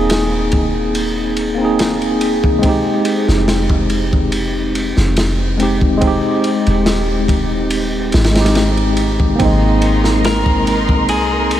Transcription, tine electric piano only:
Already playing: A#3 C4 D#4 G#4
1.55 A#3 C4
1.61 D#4 G#4
2.59 G#3 C4
2.65 D#4 G4
5.58 G#3 C4 D#4
5.63 G4
5.97 G#3 C4
6.04 D#4 G4
8.31 G#3 C4
8.38 D#4 G4
9.35 A#3 C4
9.42 G#3 D#4

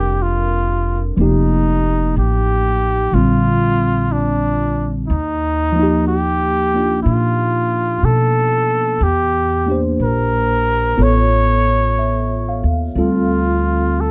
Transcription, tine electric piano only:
Already playing: G3 C4 D4 F4 G4 A4 A#4
1.17 F3 A#3
1.21 D#4 G4
3.12 D3 G3 C4
3.16 F4
5.72 F3 A#3
5.79 D#4 G4
6.74 A#3 D4 F4
9.66 A#3 D4 G4
9.72 C5
10.97 B3 F4 A4
11.02 C#5
11.99 E5
12.49 F5
12.96 G3 C4 F4 A4

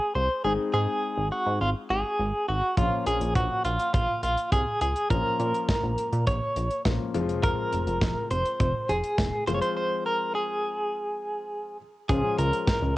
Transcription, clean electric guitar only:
Already playing: G#4
0.15 C5
0.44 G#4
0.74 G#4
1.32 F#4
1.61 F4
1.90 G#4
2.48 F#4
2.78 F4
3.07 G#4
3.36 F#4
3.65 F4
3.94 F4
4.23 F4
4.52 G#4
4.82 G#4
5.11 A#4
6.27 C#5
7.44 A#4
8.31 C5
8.89 G#4
9.47 C5
9.54 C#5
9.62 C5
9.77 C5
10.06 A#4
10.35 G#4
12.09 G#4
12.39 A#4

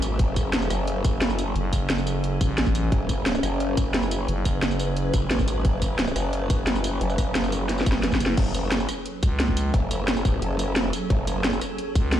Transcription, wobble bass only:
Already playing: G#1
0.19 F#1
0.70 F#1
2.92 F#1
3.43 F#1
5.14 F#1
5.31 G#1
5.65 F#1
6.16 F#1
7.01 F#1
7.86 F#1
8.37 F#1
9.74 F#1
10.25 A1
10.42 F#1
11.10 F#1

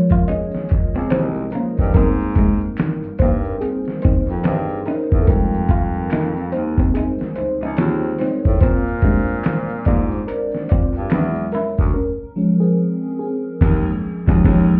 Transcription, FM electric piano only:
Already playing: F3 G#3 C#4 F4 A#4 C#5
0.28 G#4 D#5
1.11 D#4 C5
1.52 C#4 A#4
1.94 G3 A#3 C4 D#4 A#4
3.19 D#4 C5
3.61 C4 G#4
4.02 D#4 C5
4.44 D#4 C5
4.86 C#4 A#4
5.22 A4
5.28 G3 G#3 D#4 A#4
6.52 D#4 C5
6.94 C4 G#4
7.36 D#4 C5
7.78 F4 C#5
8.19 D#4 C5
8.61 F4 C5
9.03 G3 G#3 C4 D4
9.86 F4 D5
10.27 D4 A#4
10.69 F4 D5
11.11 F#3 G#3 D4 B4
11.52 C#4 A#4
11.94 C#4 A#4
12.36 F3 G#3 C#4
12.60 C4 G#4
13.19 C4 G#4
14.27 F3 G#3 C#4
14.44 F3 G#3 C#4

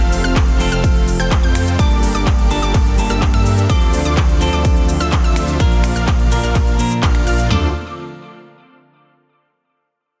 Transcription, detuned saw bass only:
Already playing: F1
0.24 F1
0.72 F1
1.20 F1
1.43 F2
1.79 G1
2.15 G1
2.62 G1
3.10 G1
3.34 G2
3.70 D2
4.05 D2
4.53 D2
5.01 D2
5.24 D2
5.60 A#1
5.96 A#1
6.43 A#1
7.03 A#1
7.27 A#1
7.51 D2

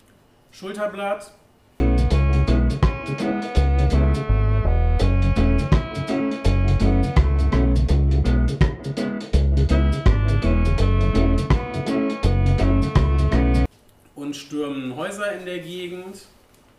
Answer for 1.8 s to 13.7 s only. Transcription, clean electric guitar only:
Already playing: A3 C#4 E4
2.47 G#3 B3 E4
3.20 G#3 B3 E4
3.43 muted clean electric guitar stroke
3.91 G#3 B3 E4
5.36 A3 C#4 E4
6.08 A3 C#4 E4
6.31 muted clean electric guitar stroke
6.80 A3 C#4 E4
7.52 A3 C#4 E4
8.24 G#3 B3 E4
8.97 G#3 B3 E4
9.21 muted clean electric guitar stroke
9.70 G#3 B3 E4
10.42 G#3 B3 E4
11.13 A3 C#4 E4
11.87 A3 C#4 E4
12.10 muted clean electric guitar stroke
12.58 A3 C#4 E4
13.31 A3 C#4 E4
13.54 A3 C#4 E4

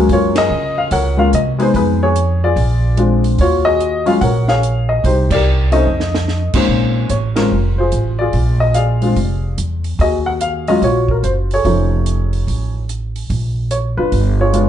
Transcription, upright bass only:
0.09 F#2
0.50 C#3
0.91 C#2
1.33 C3
1.74 F2
2.56 A#1
3.39 D#2
4.21 A#1
5.04 C2
5.86 F2
6.54 muted upright bass stroke
6.69 A#1
7.10 A1
7.52 F1
7.92 A1
8.34 A#1
9.16 F1
9.58 E2
9.99 D#2
10.82 A#1
11.23 F#1
11.65 F1
12.48 A1
13.30 A#1
13.97 F#1
14.12 G1

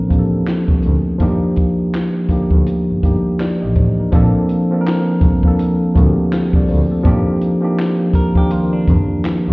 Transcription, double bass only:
0.12 A1
0.69 C2
0.85 D2
1.21 D#2
2.30 D2
2.52 D2
2.91 G1
3.04 G1
3.64 A1
3.77 A1
4.14 A#1
5.22 C2
5.97 D2
6.55 C2
6.70 D2
7.06 D#2
8.89 F2
9.49 D#2

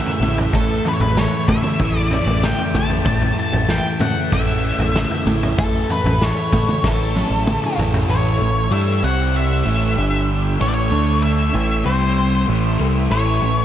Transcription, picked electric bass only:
0.20 A1
0.53 A1
1.00 A1
1.48 A2
1.80 A1
2.26 A1
2.74 A1
3.06 A1
3.53 A1
4.00 A2
4.32 A1
4.78 A1
5.26 A1
5.58 A1
6.04 A1
6.53 A2
6.84 A1
7.30 A1
7.78 A1
8.08 A1
8.41 A1
8.71 G2
9.03 C2
9.66 A1
9.97 G1
10.61 A1
10.92 D2
11.54 A1
11.86 C2
12.48 A1
12.80 C2
13.10 A1
13.42 A1

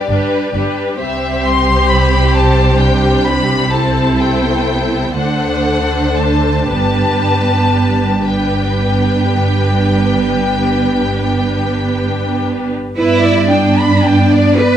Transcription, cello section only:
0.10 G2
0.55 G2
1.01 C3
5.17 D3
6.69 G2
12.99 E4
13.51 D4
14.60 B4

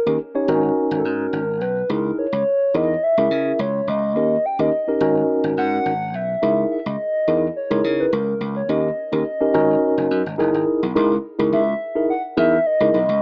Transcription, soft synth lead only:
Already playing: A#4
0.98 A4
1.05 A#4
1.62 B4
1.90 A#4
2.19 C#5
2.76 D#5
3.03 E5
3.61 C#5
3.89 D#5
4.46 G5
4.60 D#5
5.58 F#5
6.15 E5
6.72 E5
6.87 D#5
7.56 C#5
8.00 B4
8.13 A#4
8.57 C#5
8.70 D#5
11.53 E5
12.10 F#5
12.38 E5
12.66 D#5
12.95 D#5

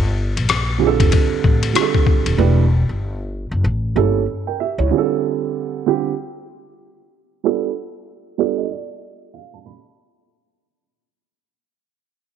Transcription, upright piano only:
0.78 D3 G3 C4 F4 G#4
0.87 A4
1.73 D3 G3 C4 F4 G#4
1.81 A4
2.37 E3 A3 D4 G4 B4
3.95 G3 A#3 C#4 E4 A4
4.47 A#4 G5
4.60 G4 E5
4.79 E4 C#5
4.90 D3 G3 C4 F4 G#4
4.98 A4
5.86 D3 G3 C4 F4 G4
7.44 G3 B3 D4 F4 A4
8.38 G3 B3 D4 F4 A4 D5
8.58 D#5
8.70 D5
9.34 F5
9.54 A5
9.66 B5

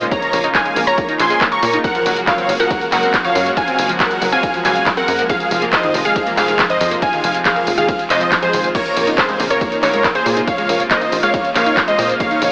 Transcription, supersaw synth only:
0.12 C#5 A#5
0.55 F5 G#5
0.87 C#5 A#5
1.19 G#5 C6
1.52 A#5 C#6
1.84 A#4 F#5
2.27 C#5 F5
2.60 A#4 F#5
2.92 A#4 F#5
3.25 C#5 F5
3.57 F5 G#5
4.00 A#4 F#5
4.32 F5 G#5
4.65 F5 G#5
4.97 A#4 F#5
5.29 G#4 F5
5.73 C5 D#5
6.05 G#4 F5
6.37 G#4 F5
6.70 C5 D#5
7.02 F5 G#5
7.45 G#4 F5
7.78 G#4 F5
8.10 C5 D#5
8.42 G#4 C5
8.75 A#4 C#5
9.18 G#4 C5
9.50 A#4 C#5
9.83 A#4 C#5
10.15 G#4 C5
10.47 C#5 F5
10.91 C5 D#5
11.23 C#5 F5
11.55 C#5 F5
11.88 C5 D#5
12.20 C#5 F5

